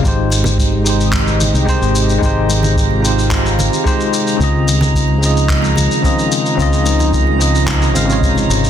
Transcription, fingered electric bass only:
\new Staff \with { instrumentName = "Fingered electric bass" } { \clef bass \time 4/4 \key aes \major \tempo 4 = 110 aes,,2~ aes,,8. c,8 aes,,8. | aes,,2~ aes,,8. r4 r16 | des,2~ des,8. r4 r16 | des,2~ des,8 aes,,4 aes,,8 | }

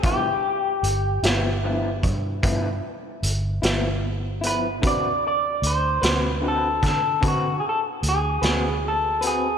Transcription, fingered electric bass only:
\new Staff \with { instrumentName = "Fingered electric bass" } { \clef bass \time 12/8 \key d \mixolydian \tempo 4. = 50 g,,4 g,,8 g,,4 g,8 g,8 r8 g,,8 g,,4. | d,4 d,8 d,4 d8 d8 r8 d,8 d,4. | }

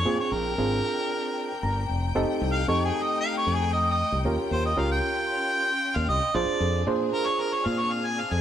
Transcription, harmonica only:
\new Staff \with { instrumentName = "Harmonica" } { \time 4/4 \key bes \mixolydian \tempo 4 = 114 des''16 des''16 bes'2. r8 | \tuplet 3/2 { r4 f''8 des''8 aes'8 ees''8 f''8 des''8 aes'8 ees''8 ees''8. r16 } | r8 c''16 ees''16 f''16 g''2 f''16 ees''8 | d''4 r8 bes'16 des''16 bes'16 des''16 f''16 des''16 f''16 aes''16 f''16 aes''16 | }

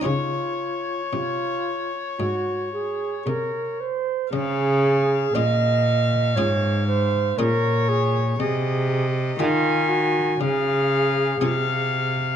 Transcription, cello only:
\new Staff \with { instrumentName = "Cello" } { \clef bass \time 4/4 \key des \major \tempo 4 = 59 des4 c4 aes,4 c4 | des4 bes,4 aes,4 bes,4 | c4 ees4 des4 c4 | }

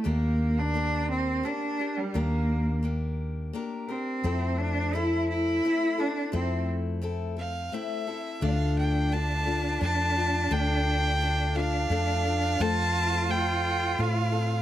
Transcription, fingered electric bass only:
\new Staff \with { instrumentName = "Fingered electric bass" } { \clef bass \time 3/4 \key d \minor \tempo 4 = 86 ees,2 r4 | ees,2 r4 | f,2 r4 | f,2 r4 |
d,2 f,4 | d,2 f,4 | f,2 a,4 | }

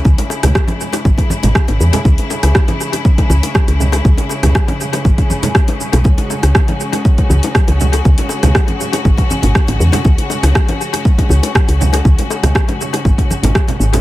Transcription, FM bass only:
\new Staff \with { instrumentName = "FM bass" } { \clef bass \time 4/4 \key cis \minor \tempo 4 = 120 cis,16 r8 cis,16 r4 gis,,16 r8 gis,,16 r16 gis,,16 e,16 r16 | cis,16 r8 cis,16 r4. cis,16 r8 cis,8. | cis,16 r8 cis,16 r4 gis,,16 r4. b,,16 | cis,16 r8 cis,16 r4. cis,16 r8 cis,8. |
cis,16 r8 cis,16 r4 gis,,16 r8 gis,,16 r16 gis,,16 e,16 r16 | cis,16 r8 cis,16 r4. cis,16 r8 cis,8. | cis,16 r8 cis,16 r4 gis,,16 r8 gis,,16 r8 gis,,8 | }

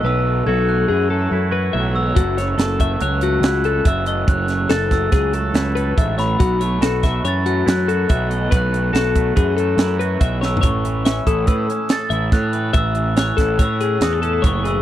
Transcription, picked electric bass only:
\new Staff \with { instrumentName = "Picked electric bass" } { \clef bass \time 5/4 \key a \major \tempo 4 = 142 b,,4 b,,4 fis,4 fis,4 b,,4 | fis,,4 fis,,4 cis,4 cis,4 fis,,4 | fis,,4 fis,,4 cis,4 cis,4 a,,4 | b,,4 b,,4 fis,4 fis,4 b,,4 |
b,,4 b,,4 fis,4 fis,4 b,,4 | a,,4. a,,8 a,8 r4 a,,8 a,4 | a,,4. a,,8 a,4 e,4 fis,,4 | }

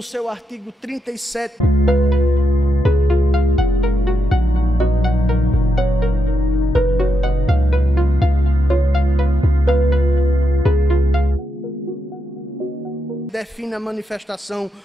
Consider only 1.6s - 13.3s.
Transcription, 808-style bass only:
\new Staff \with { instrumentName = "808-style bass" } { \clef bass \time 4/4 \key fis \major \tempo 4 = 123 cis,2~ cis,8 cis,4. | fis,,4. ais,,2~ ais,,8 | fis,,2~ fis,,8 fis,,4. | cis,4. cis,2~ cis,8 |
cis,2~ cis,8 cis,4. | r1 | }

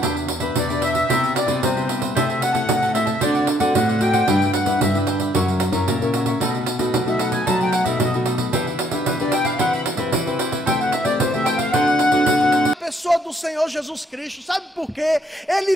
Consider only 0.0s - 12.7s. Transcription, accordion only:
\new Staff \with { instrumentName = "Accordion" } { \time 4/4 \key e \minor \tempo 4 = 113 r4 d''8 e''4 d''8 c''8 r8 | e''8 fis''4 e''8 d''8 r8 fis''8 g''8~ | g''8 fis''8 e''8 r2 r8 | r4 r16 e''16 fis''16 gis''16 a''16 g''16 fis''16 e''16 dis''8 r8 |
r4 b'16 d''16 g''16 f''16 fis''16 b''16 r4. | g''16 fis''16 e''16 d''16 c''16 e''16 g''16 f''16 fis''2 | }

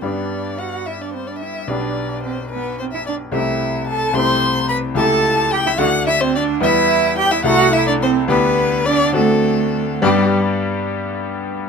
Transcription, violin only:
\new Staff \with { instrumentName = "Violin" } { \time 6/8 \key g \major \tempo 4. = 72 d''4 fis''8 e''16 d''16 c''16 d''16 e''8 | d''4 c''8 b'8 c''16 e''16 d''8 | e''4 a''8 c'''4 b''8 | a''4 g''16 e''16 fis''8 e''16 c''16 d''8 |
e''4 g''16 e''16 fis''8 e''16 d''16 c''8 | b'4 d''8 a'4. | g'8 r2 r8 | }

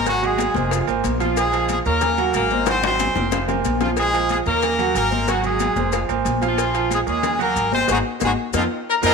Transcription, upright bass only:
\new Staff \with { instrumentName = "Upright bass" } { \clef bass \time 4/4 \key aes \mixolydian \tempo 4 = 184 aes,,4. f,,4 aes,,8 bes,,4~ | bes,,4. ees,4. aes,,4~ | aes,,4. f,,4. bes,,4~ | bes,,4. ees,4. aes,,4~ |
aes,,4. f,,4 aes,,8 bes,,4~ | bes,,4. ees,4. aes,,4 | aes,,8 r8 aes,,8 r8 f,8 r4 f,8 | }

